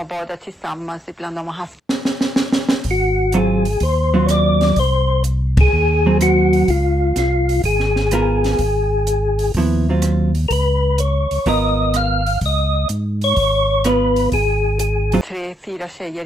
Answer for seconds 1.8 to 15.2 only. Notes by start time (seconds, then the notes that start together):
1.89 snare
2.05 snare
2.21 snare
2.36 snare
2.52 snare
2.69 snare
2.84 G#1, kick, open hi-hat
2.91 F#4
3.32 F#3 C4 F4, closed hi-hat
3.36 G#4
3.65 open hi-hat
3.80 D#2 C5, kick, open hi-hat
4.14 F#3 C4 F4
4.26 C#5 D5, cross-stick, closed hi-hat
4.61 snare, open hi-hat
4.76 C2 C5, kick, open hi-hat
5.24 closed hi-hat
5.57 G#4, kick, ride
5.73 D#2
6.06 F#3 C4
6.21 F#4, cross-stick, closed hi-hat
6.53 open hi-hat
6.68 C#2 F4, kick, open hi-hat
7.16 C2 F4, snare, closed hi-hat
7.49 open hi-hat
7.64 G#1 G#4, kick, open hi-hat
7.80 snare
7.96 snare
8.11 B3 F4 A#4, cross-stick, closed hi-hat
8.44 snare, open hi-hat
8.59 G#1, kick, open hi-hat
9.07 closed hi-hat
9.39 open hi-hat
9.54 D#2 F3 B3 E4, kick, open hi-hat
9.89 F#3 C4 F4
10.02 cross-stick, closed hi-hat
10.35 open hi-hat
10.48 C#2 A#4, kick, open hi-hat
10.52 B4
10.98 C#5, closed hi-hat
11.31 C#2, open hi-hat
11.46 G#1 B3 F4 A#4 D#5, kick, open hi-hat
11.94 F5, cross-stick, closed hi-hat
12.26 open hi-hat
12.41 C#2, kick, open hi-hat
12.46 D#5
12.89 G#2, closed hi-hat
13.21 C#5, open hi-hat
13.36 G#1, kick, open hi-hat
13.84 B3 F4 B4, cross-stick, closed hi-hat
14.16 open hi-hat
14.32 G#1 G#4, kick, open hi-hat
14.79 G#4, closed hi-hat
15.12 F#3 C4 F4, open hi-hat